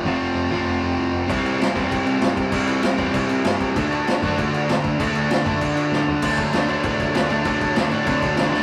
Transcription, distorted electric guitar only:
X:1
M:4/4
L:1/8
Q:1/4=195
K:Dmix
V:1 name="Distorted electric guitar"
[=F,A,C=F]3 [F,A,CF]4- [F,A,CF] | [C,E,G,CE]3 [C,E,G,CE]4- [C,E,G,CE] | [C,E,G,CE]3 [C,E,G,CE]4- [C,E,G,CE] | [D,A,DF]3 [D,A,DF]4- [D,A,DF] |
[D,A,DF]3 [D,A,DF]4- [D,A,DF] | [D,F,A,D]2 [D,F,A,D] [D,F,A,D] [D,F,A,D]2 [D,F,A,D] [D,F,A,D] | [D,F,A,D]2 [D,F,A,D] [D,F,A,D] [D,F,A,D]2 [D,F,A,D] [D,F,A,D] |]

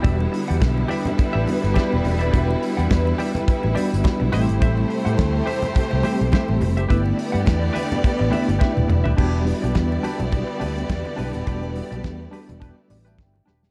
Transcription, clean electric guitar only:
X:1
M:4/4
L:1/16
Q:"Swing 16ths" 1/4=105
K:G
V:1 name="Clean electric guitar"
[Gde] z2 [Gdf] z2 [Gde] z2 [Gde] z2 [Gde] z2 [Gde] | [Gde] z2 [Gdf] z2 [Gde] z3 [Gde] z3 [Gce] z | [Gce] z2 [Gcf] z2 [Gce] z3 [Gce] z [Gce] z2 [Gce] | [GBe] z2 [GBf] z2 [GBe] z3 [GBe] z [GBe] z2 [GBe] |
[DGB]2 z [DGd] z2 [DGB] z3 [DGB] z3 [DGB] z | [DGB]2 z [DGd] z2 [DGB] z [DGB] z2 [DGB] z2 [DGB] z |]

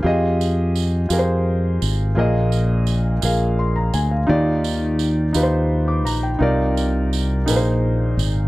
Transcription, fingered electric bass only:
X:1
M:6/8
L:1/8
Q:3/8=57
K:Eb
V:1 name="Fingered electric bass" clef=bass
F,,3 F,,2 A,,, | B,,,3 B,,,2 D,, | E,,3 E,,2 B,,, | C,,3 B,,,2 A,,, |]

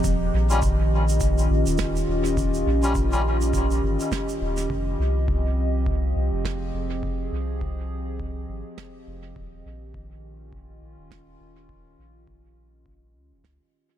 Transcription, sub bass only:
X:1
M:4/4
L:1/16
Q:"Swing 16ths" 1/4=103
K:Ebmix
V:1 name="Sub bass" clef=bass
E,,,2 B,,,8 B,,, E,,,3 E,,,2- | E,,,2 B,,,8 G,,, z3 E,,,2 | F,,,2 C,,8 C,, F,,,3 F,,,2- | F,,,2 C,,8 A,,, z3 F,,,2 |
E,,,2 B,,,8 B,,, E,,,3 E,,,2- | E,,,2 B,,,8 D,, E,,, D,, z3 |]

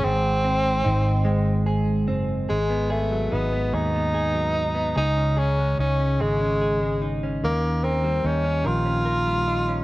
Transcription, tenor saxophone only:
X:1
M:6/8
L:1/8
Q:3/8=49
K:G#phr
V:1 name="Tenor saxophone"
^B,4 z2 | G, A, B, D3 | D C C G,2 z | ^A, ^B, C ^E3 |]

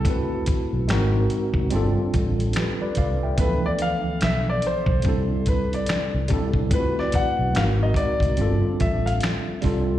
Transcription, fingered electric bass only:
X:1
M:4/4
L:1/16
Q:"Swing 16ths" 1/4=72
K:Ddor
V:1 name="Fingered electric bass" clef=bass
D,,2 z B,,, ^G,,,2 z ^B,,, =G,,, z A,,,2 z2 C,,2 | D,,3 z B,,,2 z B,,, C,,4 z C,, z C,, | D,,2 z B,,, ^G,,,2 z ^B,,, =G,,, z A,,,2 z2 C,,2 |]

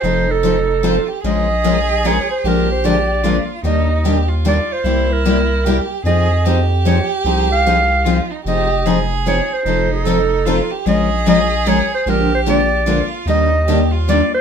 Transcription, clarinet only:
X:1
M:3/4
L:1/8
Q:"Swing" 1/4=150
K:Fm
V:1 name="Clarinet"
c =A4 z | e4 d c | B c =d3 z | e3 z =d c- |
c B4 z | e3 z d z | z f4 z | e3 z d c- |
c =A4 z | e2 e2 d c | B c =d3 z | e3 z =d c |]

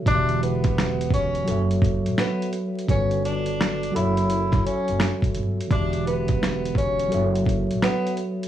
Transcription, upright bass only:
X:1
M:4/4
L:1/16
Q:"Swing 16ths" 1/4=85
K:Edor
V:1 name="Upright bass" clef=bass
E,,,8 F,,,3 A,,, z4 | G,,,6 F,,,4 z F,,, z2 G,,, z | E,,,8 F,,,3 A,,, z4 |]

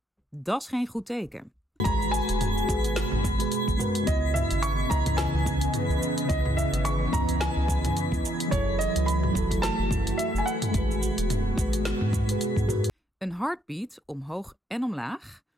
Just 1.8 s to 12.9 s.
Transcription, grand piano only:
X:1
M:4/4
L:1/16
Q:"Swing 16ths" 1/4=108
K:Dbmix
V:1 name="Grand piano"
b2 a6 z8 | e2 _f2 d'2 b2 a4 z4 | e2 _f2 d'2 b2 a4 z4 | d2 e2 c'4 =a4 _f3/2 _a/2 g2- |
g12 z4 |]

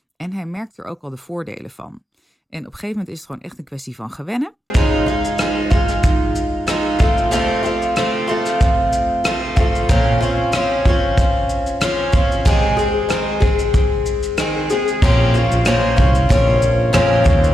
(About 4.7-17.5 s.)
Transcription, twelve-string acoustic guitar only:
X:1
M:4/4
L:1/8
Q:"Swing 16ths" 1/4=94
K:Bbm
V:1 name="Twelve-string acoustic guitar"
[D,F,A,EF] [A,EF] [F,A,EF] [A,EF]3 [F,A,EF] [F,=A,CF] | [F,,C,F,=A,CF] [F,A,CF] [F,A,CF] [F,A,CF]3 [F,A,CF] [F,A,CF] | [B,,F,CDF] [CDF] [F,CDF] [CDF]3 [F,CDF] [CDF] | [C,E,A,CA] [A,CA] [E,A,CA] [A,CA]3 [E,A,CA] [A,CA] |
[B,,F,CDF] [CDF] [B,,F,CDF] [CDF] [F,CDF]2 [B,,F,CDF] [CDF] |]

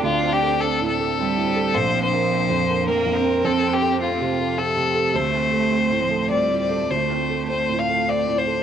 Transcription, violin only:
X:1
M:3/4
L:1/8
Q:1/4=105
K:Dphr
V:1 name="Violin"
F G A A3 | c c3 B2 | A G F2 A2 | c4 d d |
c2 c f d c |]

